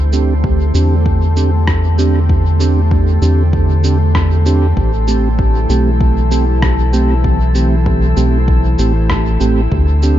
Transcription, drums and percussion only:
0.13 cabasa
0.44 kick
0.75 cabasa
1.06 kick
1.37 cabasa
1.67 kick, cross-stick
1.99 cabasa
2.29 kick
2.60 cabasa
2.91 kick
3.22 cabasa
3.53 kick
3.84 cabasa
4.15 kick, cross-stick
4.46 cabasa
4.77 kick
5.08 cabasa
5.39 kick
5.70 cabasa
6.01 kick
6.32 cabasa
6.62 kick, cross-stick
6.93 cabasa
7.24 kick
7.55 cabasa
7.86 kick
8.17 cabasa
8.48 kick
8.79 cabasa
9.10 kick, cross-stick
9.41 cabasa
9.72 kick
10.03 cabasa

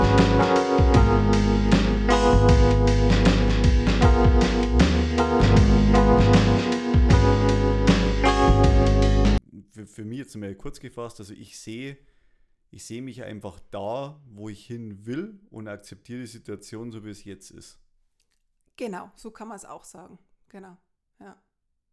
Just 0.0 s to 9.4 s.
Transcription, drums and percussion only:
0.02 snare
0.18 snare, ride
0.41 snare
0.56 ride
0.78 kick
0.94 kick, ride
1.33 ride
1.71 snare, ride
2.10 open hi-hat
2.49 kick, ride
2.71 ride
2.87 ride
3.10 snare
3.25 snare, ride
3.48 snare
3.64 kick, ride
3.87 snare
4.02 kick, ride
4.25 kick
4.41 snare, ride
4.63 ride
4.80 snare, ride
5.18 ride
5.41 snare
5.56 kick, ride
5.95 ride
6.19 snare
6.33 snare, ride
6.57 snare
6.72 ride
6.94 kick
7.10 kick, ride
7.49 ride
7.87 snare, ride
8.26 open hi-hat
8.64 kick, ride
8.86 ride
9.02 ride
9.25 snare

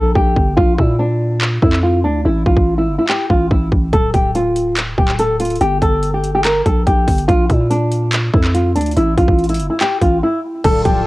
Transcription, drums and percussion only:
0.15 kick
0.36 kick
0.57 kick
0.78 kick
1.41 clap
1.62 kick
1.73 clap
2.46 kick
2.57 kick
3.09 clap
3.30 kick
3.51 kick
3.72 kick
3.93 kick, closed hi-hat
4.14 kick, closed hi-hat
4.35 closed hi-hat
4.56 closed hi-hat
4.77 clap, closed hi-hat
4.98 kick
5.08 clap
5.19 closed hi-hat
5.40 closed hi-hat
5.45 closed hi-hat
5.50 closed hi-hat
5.56 closed hi-hat
5.61 closed hi-hat
5.82 kick, closed hi-hat
6.03 closed hi-hat
6.24 closed hi-hat
6.45 clap, closed hi-hat
6.66 kick, closed hi-hat
6.87 kick, closed hi-hat
7.08 kick, closed hi-hat, open hi-hat
7.18 closed hi-hat
7.29 kick, closed hi-hat
7.50 kick, closed hi-hat
7.71 closed hi-hat
7.92 closed hi-hat
8.13 clap, closed hi-hat
8.34 kick
8.44 clap
8.55 closed hi-hat
8.76 closed hi-hat
8.81 closed hi-hat
8.86 closed hi-hat
8.91 closed hi-hat
8.97 closed hi-hat
9.17 kick, closed hi-hat
9.28 kick
9.38 closed hi-hat
9.44 closed hi-hat
9.49 closed hi-hat
9.54 closed hi-hat
9.59 closed hi-hat
9.80 clap, closed hi-hat
10.01 kick, closed hi-hat
10.64 kick, closed hi-hat, crash
10.85 kick, closed hi-hat

